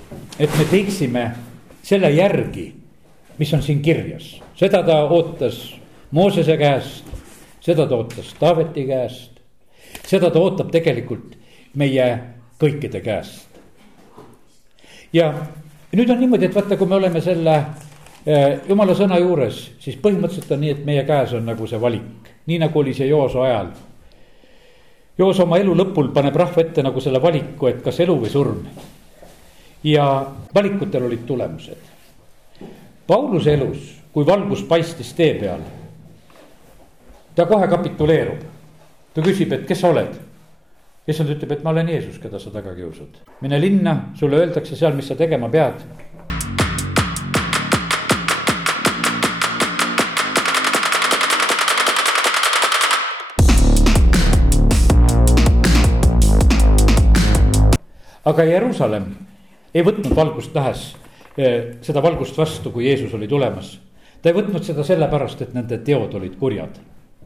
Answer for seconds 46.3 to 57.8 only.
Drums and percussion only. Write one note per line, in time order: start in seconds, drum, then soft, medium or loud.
46.41 closed hi-hat medium
46.60 kick loud
46.60 clap medium
46.60 closed hi-hat medium
46.78 closed hi-hat medium
46.97 kick medium
46.97 clap medium
46.97 closed hi-hat medium
47.16 closed hi-hat medium
47.35 kick loud
47.35 clap medium
47.35 closed hi-hat medium
47.54 clap medium
47.54 closed hi-hat medium
47.73 kick loud
47.73 clap medium
47.73 closed hi-hat medium
47.92 clap medium
47.92 closed hi-hat medium
48.11 kick medium
48.11 clap medium
48.11 closed hi-hat medium
48.29 clap medium
48.29 closed hi-hat medium
48.48 kick medium
48.48 clap medium
48.48 closed hi-hat medium
48.67 clap medium
48.67 closed hi-hat medium
48.86 kick loud
48.86 clap medium
48.86 closed hi-hat medium
49.05 clap medium
49.05 closed hi-hat medium
49.24 kick loud
49.24 clap medium
49.24 closed hi-hat medium
49.43 clap medium
49.43 closed hi-hat medium
49.61 kick loud
49.61 clap medium
49.61 closed hi-hat medium
49.80 clap medium
49.80 closed hi-hat medium
49.99 kick loud
49.99 clap medium
49.99 closed hi-hat medium
50.18 clap medium
50.18 closed hi-hat medium
50.37 kick loud
50.37 clap medium
50.37 closed hi-hat medium
50.47 clap medium
50.56 clap medium
50.56 closed hi-hat medium
50.66 clap medium
50.75 kick loud
50.75 clap medium
50.75 closed hi-hat medium
50.84 clap medium
50.93 clap medium
50.93 closed hi-hat medium
51.03 clap medium
51.12 kick loud
51.12 clap loud
51.12 closed hi-hat medium
51.22 clap medium
51.31 clap loud
51.31 closed hi-hat medium
51.41 clap medium
51.50 kick loud
51.50 clap loud
51.50 closed hi-hat medium
51.60 clap medium
51.69 clap loud
51.69 closed hi-hat medium
51.79 clap medium
51.88 kick loud
51.88 clap loud
51.88 closed hi-hat medium
51.98 clap loud
52.07 clap loud
52.07 closed hi-hat medium
52.16 clap medium
52.25 kick loud
52.25 clap loud
52.25 closed hi-hat medium
52.35 clap medium
52.44 clap loud
52.44 closed hi-hat medium
52.54 clap loud
52.63 kick loud
52.63 clap loud
52.63 closed hi-hat medium
52.73 clap medium
52.82 clap loud
52.82 closed hi-hat medium
52.92 clap loud
53.11 high tom medium
53.20 mid tom medium
53.30 mid tom medium
53.39 kick loud
53.39 closed hi-hat medium
53.39 crash loud
53.49 snare medium
53.58 closed hi-hat medium
53.77 closed hi-hat medium
53.86 snare medium
53.95 kick loud
53.95 closed hi-hat medium
54.14 snare loud
54.14 closed hi-hat medium
54.33 kick medium
54.33 closed hi-hat medium
54.52 closed hi-hat medium
54.71 kick loud
54.71 snare medium
54.71 open hi-hat medium
54.90 kick loud
54.90 closed hi-hat medium
55.09 closed hi-hat medium
55.27 closed hi-hat medium
55.37 snare medium
55.46 kick loud
55.46 closed hi-hat medium
55.65 snare loud
55.65 closed hi-hat medium
55.75 snare medium
55.84 kick loud
55.84 closed hi-hat medium
56.03 kick medium
56.03 closed hi-hat medium
56.22 open hi-hat medium
56.41 kick loud
56.41 closed hi-hat medium
56.50 snare medium
56.60 closed hi-hat medium
56.78 closed hi-hat medium
56.88 snare medium
56.97 kick loud
56.97 closed hi-hat medium
57.16 snare loud
57.16 closed hi-hat medium
57.35 kick medium
57.35 closed hi-hat medium
57.54 closed hi-hat medium
57.73 snare medium
57.73 open hi-hat medium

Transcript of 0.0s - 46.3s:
et me teeksime selle järgi, mis on siin kirjas, seda ta ootas Moosese käest, seda ta ootas Taaveti käest, seda ta ootab tegelikult meie kõikide käest. ja nüüd on niimoodi, et vaata, kui me oleme selle jumala sõna juures, siis põhimõtteliselt on nii, et meie käes on nagu see valik, nii nagu oli see Jooso ajal. Jooso oma elu lõpul paneb rahva ette nagu selle valiku, et kas elu või surm. ja valikutel olid tulemused. Pauluse elus, kui valgus paistis tee peal, ta kohe kapituleerub. ta küsib, et kes sa oled issand ütleb, et ma olen Jeesus, keda sa taga kiusad. mine linna, sulle öeldakse seal, mis sa tegema pead.